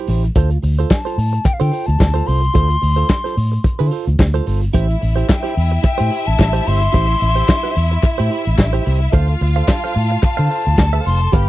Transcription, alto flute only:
0.92 A5
1.46 G5
1.53 F5
1.61 G5
1.86 A5
2.27 C6
5.31 G5
5.85 G5
6.27 A5
6.67 C6
9.70 A5
9.97 A5
10.23 A5
11.06 C6
11.33 B5

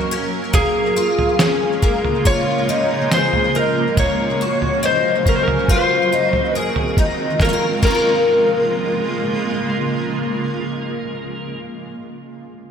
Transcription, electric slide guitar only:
0.55 G#4
2.27 C#5
3.14 C5
3.56 A#4
3.99 C#5
4.86 C5
5.29 A#4
5.36 C5
5.43 A#4
5.73 C5
6.56 A#4
7.43 A#4
7.85 A#4

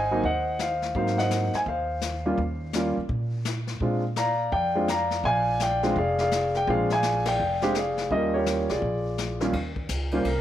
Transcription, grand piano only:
Already playing: C5 D#5 F#5 G#5
0.11 F#3 A#3 C4 D#4
0.25 C5 D#5 F#5
0.61 C5 F5
0.96 F#3 A#3 C4 D#4 C5 F5
1.18 C5 D#5 F#5
1.55 G#5
1.68 C5 F5
2.26 G3 A#3 C#4 F4
2.75 G3 A#3 C#4 F4
3.82 G#3 C4 D4 F4
4.17 D5 F5 A#5
4.52 D5 G5
4.75 G#3 C4 D4 F4
4.90 D5 F5 A#5
5.25 D5 F5 G#5
5.62 D5 G5
5.83 G#3 C4 D4 F4
5.98 G#4 D5 F5
6.21 G#4 D5 F5
6.57 G5
6.68 G#3 C4 D4 F4 G#4 D5 F5
6.92 D5 F5 G#5
7.28 D5 G5
7.62 G#3 C4 D4 G4 F5
7.76 G#4 D5 F5
8.11 G3 A#3 C#4 F4 G4 A#4 D#5
8.34 G4 A#4 C#5
8.70 F4 G#4 D5
9.41 D#2 G3 A#3 C#4 F4
10.13 G3 A#3 C#4 F4 C5
10.28 A#4

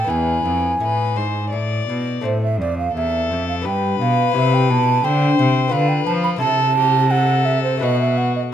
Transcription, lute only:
0.04 B3 E4 B4
0.10 E2
0.45 F2
0.80 A2
1.16 G#2
1.52 A2
1.89 B2
2.21 A3 C4 C5
2.25 A2
2.62 F2
2.97 E2
3.32 F2
3.62 B3 D4 G4
3.66 G2
4.01 B2
4.31 C4 E4 G4
4.36 C3
4.71 B2
5.04 D3
5.39 C3
5.68 B3 F4 B4
5.72 D3
6.06 F3
6.36 C4 E4 A4
6.41 C3
7.77 A3 F#4 B4
7.82 B2

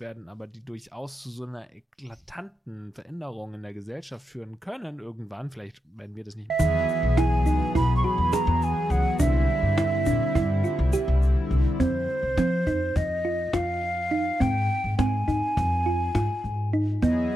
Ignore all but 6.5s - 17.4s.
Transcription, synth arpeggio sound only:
6.59 D#3
7.17 E4
7.46 D#4
7.75 E4
8.04 F#4
8.33 G#4
9.20 D4
9.78 E4
10.07 D4
10.35 E4
10.64 F4
10.93 G4
11.80 C4
12.38 C4
12.67 D#4
13.25 F4
13.54 F4
14.11 D#4
14.40 C4
14.99 C4
15.28 D#4
15.86 F4
16.15 F4
16.73 D#4
17.03 B3

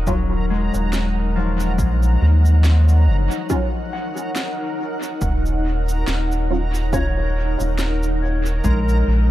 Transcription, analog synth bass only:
Already playing: D#1
0.74 D#1
1.78 A#1
2.22 D#2
3.07 F#1
5.22 D#1
6.08 D#1
7.60 D#1
8.64 A#1
9.07 A#1

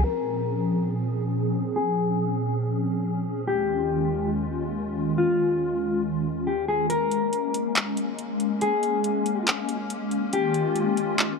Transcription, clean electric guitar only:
0.04 A#4
1.76 G#4
3.48 G4
5.18 F4
6.47 G4
6.68 G#4
6.90 A#4
8.62 G#4
10.33 G4

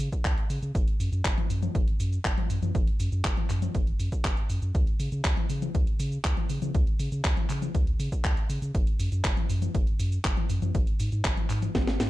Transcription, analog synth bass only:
0.25 C#2
0.50 C#3
0.63 C#3
0.75 F#1
1.00 F#2
1.12 F#2
1.25 F#1
1.50 F#2
1.75 F#1
2.00 F#2
2.25 F#1
2.50 F#2
2.62 F#2
2.75 F#1
3.00 F#2
3.12 F#2
3.25 F#1
3.50 F#2
3.75 F#1
4.00 F#2
4.25 F#1
4.50 F#2
4.62 F#2
4.75 C#2
5.00 C#3
5.12 C#3
5.25 C#2
5.50 C#3
5.75 C#2
6.00 C#3
6.25 C#2
6.50 C#3
6.62 C#3
6.75 C#2
7.00 C#3
7.12 C#3
7.25 C#2
7.50 C#3
7.75 C#2
8.00 C#3
8.25 C#2
8.50 C#3
8.62 C#3
8.75 F#1
9.00 F#2
9.12 F#2
9.25 F#1
9.50 F#2
9.75 F#1
10.00 F#2
10.25 F#1
10.50 F#2
10.62 F#2
10.75 G#1
11.00 G#2
11.12 G#2
11.25 G#1
11.50 G#2
11.75 G#1
12.00 G#2

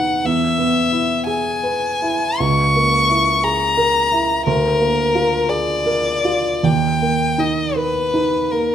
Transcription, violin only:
Already playing: F#5
0.26 E5
1.27 G#5
2.39 C#6
3.44 A#5
4.46 A#4
5.49 D5
6.64 G5
7.39 D#5
7.76 B4
8.51 A#4

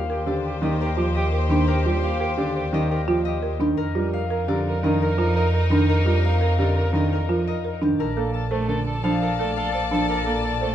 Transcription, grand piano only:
0.26 D3
0.62 D#3
0.97 F3
1.49 D#3
1.85 G3
2.38 D3
2.73 D#3
3.07 F3
3.59 D#3
3.95 G3
4.48 D3
4.83 D#3
5.18 F3
5.70 D#3
6.05 G3
6.58 D3
6.93 D#3
7.28 F3
7.82 D#3
8.16 A#3
8.51 A3
8.68 D3
9.04 F3
9.39 A3
9.91 F3
10.27 A#3
10.62 A3

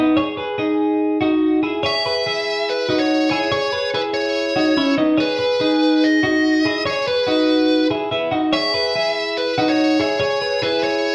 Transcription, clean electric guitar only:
Already playing: B3 D#4
0.17 G#4 C#5
0.37 G#4 B4
0.58 D#4 G#4
1.21 D#4 F#4
1.63 E4 G#4
1.83 G#4 C#5
2.06 G#4 B4
2.26 E4 G#4
2.89 D#4 F#4
3.31 E4 G#4
3.52 G#4 C#5
3.73 G#4 B4
3.94 E4 G#4
4.56 D#4 F#4
4.77 C#4 E4
4.98 B3 D#4
5.17 G#4 C#5
5.39 G#4 B4
5.60 D#4 G#4
6.23 D#4 F#4
6.65 E4 G#4
6.86 G#4 C#5
7.08 G#4 B4
7.27 D#4 F#4
7.90 E4 G#4
8.11 B3 E4
8.31 D#4 F#4
8.53 G#4 C#5
8.74 G#4 B4
8.96 E4 G#4
9.58 D#4 F#4
10.00 E4 G#4
10.20 G#4 C#5
10.42 G#4 B4
10.62 E4 G#4

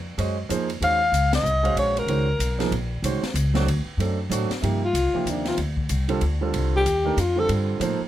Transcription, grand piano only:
0.18 G#3 C#4 F#4 C5 D#5
0.49 F3 A#3 D#4 G#4 C5
0.81 D#3 G#3 C#4 F#4 C5
1.63 G#3 C#4 F#4 C5 F5
2.08 D#3 G#3 C#4 F#4 C5
2.59 F3 A#3 D#4 G#4 A#4
3.03 D#3 G#3 C#4 F#4 C5
3.54 F#3 A3 C4 D4 F#4
3.99 F#3 A3 C4 D4 A4
4.30 F#3 A3 C4 D4 F#4
4.62 C3 F3 A#3 D#4 G4
5.14 C3 F3 A#3 D#4 G4
6.08 D3 G3 C4 F4 A4
6.41 D3 G3 C4 F4 A4
7.04 D#3 A3 D4 G4 A#4
7.36 D3 G3 C4 F4 A4
7.80 F3 A#3 D#4 A4 C5

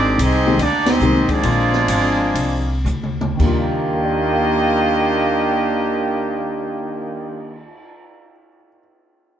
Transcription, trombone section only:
Already playing: D#3 G#3 D4
0.19 G#3 C4 D#4
0.60 D4
0.87 G#3 C4 D#4
1.30 F3 G#3 D4
3.40 D#3 A#3 D4 G4

